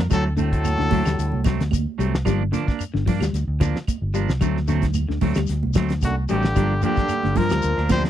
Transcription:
0.00 F2
0.10 D2 A2 F#3 A3 C4 A4, kick, snare, closed hi-hat, low conga, claves, shekere
0.37 A2 D3 A3 C4 A4, closed hi-hat, high conga, shekere
0.41 F#3
0.52 A3 C4, kick, closed hi-hat, shekere
0.64 closed hi-hat, high conga, claves, shekere
0.78 D2 D3, snare, high conga
0.91 D2 F#3 A3 C4, kick, open hi-hat, high conga, low conga, shekere
1.05 D2 G3, snare, closed hi-hat, claves, shekere
1.19 D2, closed hi-hat, shekere
1.32 C2, high conga
1.44 F#3 A3 C4, kick, snare, closed hi-hat, high conga, claves, shekere
1.60 D2, snare, closed hi-hat, shekere
1.71 kick, closed hi-hat, high conga, claves, shekere
1.98 C2 F#3 G3 A3 C4, closed hi-hat, shekere
2.15 snare, shekere
2.25 G1 F3 G3 A#3 D4, kick, snare, closed hi-hat, low conga, claves, shekere
2.52 D3 F3 A#3 D4, snare, closed hi-hat, high conga, shekere
2.67 A#3 D4, kick, snare, shekere
2.79 closed hi-hat, claves, shekere
2.94 G1 D3, snare
3.06 G2 F3 A#3 D4, kick, open hi-hat, high conga, low conga, shekere
3.20 D2 G3, snare, closed hi-hat, claves, shekere
3.33 D2, snare, closed hi-hat, shekere
3.47 D2
3.60 D3 F3 A#3 D4, kick, snare, closed hi-hat, high conga, claves, shekere
3.76 snare, shekere
3.87 kick, closed hi-hat, high conga, claves, shekere
4.02 G1
4.14 F3 G3 A#3 D4, closed hi-hat, shekere
4.29 C2, snare, shekere
4.41 D2 F#3 A3 C4, kick, closed hi-hat, low conga, claves, shekere
4.57 snare
4.68 D3 F#3 A3 C4, snare, closed hi-hat, high conga, shekere
4.82 kick, snare, closed hi-hat, low conga, shekere
4.94 closed hi-hat, high conga, claves, shekere
5.09 D2 D3, snare
5.21 D2 F#3 A3 C4, kick, open hi-hat, high conga, low conga, shekere
5.34 D2 G3, snare, closed hi-hat, claves, shekere
5.47 D2, snare, closed hi-hat, shekere
5.63 C2, high conga
5.73 D2 F#3 A3 C4, kick, snare, closed hi-hat, high conga, claves, shekere
5.89 snare, closed hi-hat, shekere
6.01 C2 F#2 D3 F#4, kick, closed hi-hat, high conga, claves, shekere
6.28 A1 G2 D3 F#3 G3 A3 C4 G4, closed hi-hat, shekere
6.43 snare, shekere
6.56 G1 F3 G3 A#3 D4, kick, closed hi-hat, low conga, claves, shekere
6.82 G2 D3 F3 A#3 D4 G4, closed hi-hat, high conga, shekere
6.96 A#3 D4, kick, snare, low conga, shekere
7.09 closed hi-hat, high conga, claves, shekere
7.23 G1 D3, snare, high conga
7.35 G2 A#2 F3 A#3 A#4, muted clean electric guitar stroke, kick, open hi-hat, high conga, low conga, shekere
7.49 D2 G3, snare, closed hi-hat, claves, shekere
7.62 D2, closed hi-hat, shekere
7.78 D2 D4, muted clean electric guitar stroke, snare
7.89 C3 F3 G3 A#3 D4 C5, kick, snare, closed hi-hat, high conga, claves, shekere
8.03 snare, shekere

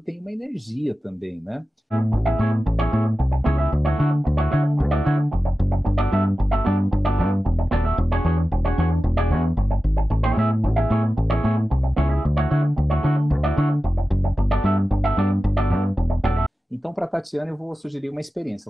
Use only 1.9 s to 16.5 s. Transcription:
Already playing: A2 B3
1.98 muted clean electric guitar stroke
2.12 A1, muted clean electric guitar stroke
2.25 B3 E4 G#4 E5
2.39 A2 B3 E4 G#4 C#5
2.52 muted clean electric guitar stroke
2.66 A1, muted clean electric guitar stroke
2.79 B3 E4 G#4 C#5
2.92 A2 B3 E4 G#4 C#5
3.05 muted clean electric guitar stroke
3.19 C2, muted clean electric guitar stroke
3.32 muted clean electric guitar stroke
3.44 C#2 B3 E4 G#4 C#5
3.58 B3 E4 G#4 E5
3.71 D2, muted clean electric guitar stroke
3.85 A3 E4 F#4 C#5
3.98 D3 A3 E4 F#4 C#5
4.11 muted clean electric guitar stroke
4.24 D2, muted clean electric guitar stroke
4.37 A3 E4 F#4 C#5
4.51 D3 A3 E4 F#4 C#5
4.64 muted clean electric guitar stroke
4.77 D2, muted clean electric guitar stroke
4.91 A3 E4 F#4 D5
5.04 D3 A3 E4 F#4 C#5
5.18 muted clean electric guitar stroke
5.31 F1, muted clean electric guitar stroke
5.45 muted clean electric guitar stroke
5.60 F#1
5.71 muted clean electric guitar stroke
5.84 G1, muted clean electric guitar stroke
5.98 B3 F#4 A4 D5
6.11 G2 B3 F#4 A4 E5
6.25 muted clean electric guitar stroke
6.38 G1, muted clean electric guitar stroke
6.51 B3 F#4 A4 E5
6.65 G2 B3 F#4 A4 D5
6.78 muted clean electric guitar stroke
6.91 G1, muted clean electric guitar stroke
7.05 B3 F#4 A4 D5
7.18 G2 B3 F#4 A4 D5
7.31 muted clean electric guitar stroke
7.45 E1, muted clean electric guitar stroke
7.59 muted clean electric guitar stroke
7.71 D#1 B3 F#4 A4 D5
7.85 B3 F#4 A4 E5
7.98 E1, muted clean electric guitar stroke
8.12 D4 F#4 G#4 C#5
8.24 E2 D4 F#4 G#4 C#5
8.38 muted clean electric guitar stroke
8.52 E1, muted clean electric guitar stroke
8.65 D4 F#4 G#4 C#5
8.78 E2 D4 F#4 G#4 C#5
8.91 muted clean electric guitar stroke
9.04 E1, muted clean electric guitar stroke
9.17 D4 F#4 G#4 D5
9.30 E2 D4 F#4 G#4 C#5
9.44 muted clean electric guitar stroke
9.57 G1, muted clean electric guitar stroke
9.71 muted clean electric guitar stroke
9.84 G#1
9.97 muted clean electric guitar stroke
10.10 A1, muted clean electric guitar stroke
10.23 B3 E4 G#4 C#5
10.37 A2 B3 E4 G#4 E5
10.51 muted clean electric guitar stroke
10.64 A1, muted clean electric guitar stroke
10.76 B3 E4 G#4 E5
10.90 A2 B3 E4 G#4 C#5
11.04 muted clean electric guitar stroke
11.17 A1, muted clean electric guitar stroke
11.30 B3 E4 G#4 C#5
11.43 A2 B3 E4 G#4 C#5
11.57 muted clean electric guitar stroke
11.70 C2, muted clean electric guitar stroke
11.83 muted clean electric guitar stroke
11.96 C#2 B3 E4 G#4 C#5
12.10 B3 E4 G#4 E5
12.23 D2, muted clean electric guitar stroke
12.37 A3 E4 F#4 C#5
12.50 D3 A3 E4 F#4 C#5
12.63 muted clean electric guitar stroke
12.76 D2, muted clean electric guitar stroke
12.90 A3 E4 F#4 C#5
13.03 D3 A3 E4 F#4 C#5
13.17 muted clean electric guitar stroke
13.30 D2, muted clean electric guitar stroke
13.43 A3 E4 F#4 D5
13.56 D3 A3 E4 F#4 C#5
13.70 muted clean electric guitar stroke
13.84 F1, muted clean electric guitar stroke
13.97 muted clean electric guitar stroke
14.11 F#1
14.24 muted clean electric guitar stroke
14.37 G1, muted clean electric guitar stroke
14.51 B3 F#4 A4 D5
14.64 G2 B3 F#4 A4 E5
14.78 muted clean electric guitar stroke
14.91 G1, muted clean electric guitar stroke
15.04 B3 F#4 A4 E5
15.17 G2 B3 F#4 A4 D5
15.31 muted clean electric guitar stroke
15.44 G1, muted clean electric guitar stroke
15.57 B3 F#4 A4 D5
15.70 G2 B3 F#4 A4 D5
15.84 muted clean electric guitar stroke
15.97 E1, muted clean electric guitar stroke
16.10 muted clean electric guitar stroke
16.24 D#1 B3 F#4 A4 D5
16.37 B3 F#4 A4 E5

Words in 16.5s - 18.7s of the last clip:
Então, para a Tatiana, eu vou sugerir uma experiência.